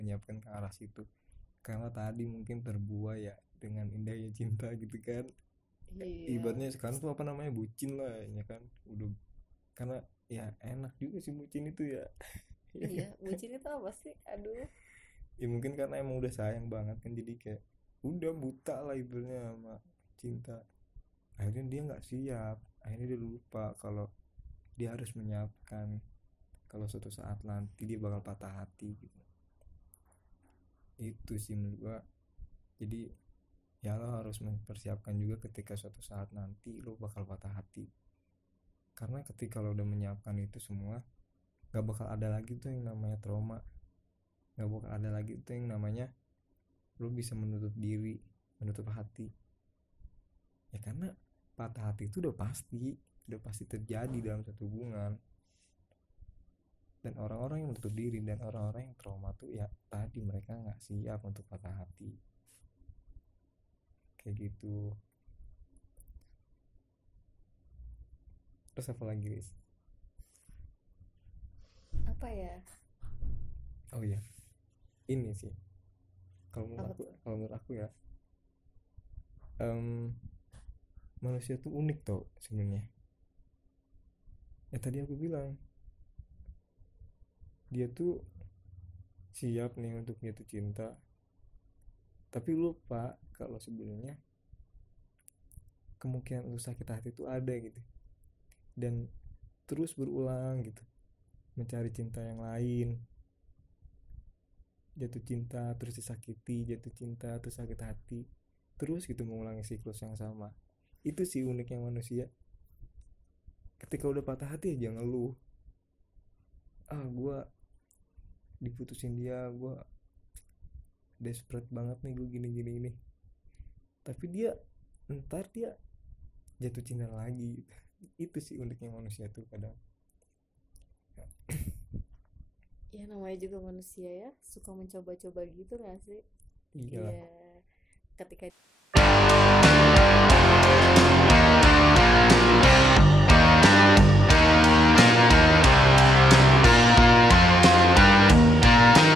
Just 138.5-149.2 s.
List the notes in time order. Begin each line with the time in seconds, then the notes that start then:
138.94 G1 G2 G4 D5 A#5, kick, ride
138.98 D3 G3
139.29 ride
139.63 D2 D3 A3 D4, snare, ride
139.96 G1 G2 D3 G3, kick, ride
140.29 F1 F2 C3 F3 F4 C5 C6, kick, ride
140.63 ride
140.81 snare
140.96 snare, ride
141.29 D#2 D#3 A#3 D#4 D5 A#5, kick, ride
141.34 G4
141.63 D2 D3 A3 D4, kick, ride
141.96 A#1 A#2 F3 A#3 F4 A#4, kick, ride
142.30 snare, ride
142.63 C2 C3 G3 C4 G4, kick, crash
142.67 D5
142.96 G1 G2 D3, kick
143.28 D#2 D#3 A#3 D#4, kick, ride
143.61 G2 G3 D4 G4, snare, ride
143.96 G1 G2 D3, kick, ride
144.29 D#2 D#3 A#3 D#4 A#4, kick, ride
144.64 ride
144.95 A#2 A#3 F4 A#4, snare, ride
145.29 D#2 D#3 A#3 D#4, kick, ride
145.64 C2 C3 G3 C4 G4 C5 C6, kick, ride
145.98 ride
146.31 snare, ride
146.63 A#2 A#3 D#4 F4 A#4 A#5, kick, crash
146.97 A#2 A#3 F4 A#4, kick
147.30 F2 F3 C4 F4 C5 C6, kick, ride
147.63 snare, ride
147.95 G2 D#3 G3 D4 G4 A#4 A#5, kick, ride
148.29 D#2 D#3 A#3, kick, ride
148.63 A#2 A#3 F4 A#4, kick, ride
148.95 D#3 D#4 A#4 D#5, snare, ride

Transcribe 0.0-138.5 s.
menyiapkan ke arah situ. Karena tadi mungkin terbuai ya dengan indahnya cinta gitu kan. Iya. Ibaratnya sekarang tuh apa namanya bucin lah ya kan. Udah karena ya enak juga sih bucin itu ya. Iya bucin itu apa sih? Aduh. Ya mungkin karena emang udah sayang banget kan jadi kayak udah buta lah ibaratnya sama cinta. Akhirnya dia nggak siap akhirnya dia lupa kalau dia harus menyiapkan kalau suatu saat nanti dia bakal patah hati gitu. Itu sih menurut gua. Jadi ya lo harus mempersiapkan juga ketika suatu saat nanti lo bakal patah hati. Karena ketika lo udah menyiapkan itu semua gak bakal ada lagi tuh yang namanya trauma. Gak bakal ada lagi tuh yang namanya lo bisa menutup diri menutup hati. Ya karena patah hati itu udah pasti udah pasti terjadi dalam satu hubungan. Dan orang-orang yang menutup diri dan orang-orang yang trauma tuh ya tadi mereka nggak siap untuk patah hati. Kayak gitu. Terus apa lagi Riz? apa ya? Oh iya. Ini sih. Kalau menurut aku kalau menurut aku ya em, manusia tuh unik tau sebenarnya ya tadi aku bilang dia tuh siap nih untuk jatuh cinta. Tapi lupa kalau sebenarnya kemungkinan untuk sakit hati itu ada gitu. Dan terus berulang gitu mencari cinta yang lain. Jatuh cinta terus disakiti jatuh cinta terus sakit hati. Terus gitu mengulangi siklus yang sama itu sih uniknya manusia. Ketika udah patah hati aja ngeluh. Ah gua diputusin dia gua desperate banget nih gue gini gini ini. Tapi dia ntar dia jatuh cinta lagi. Itu sih uniknya manusia tuh kadang. Ya namanya juga manusia ya. Suka mencoba-coba gitu gak sih? Iya, ketika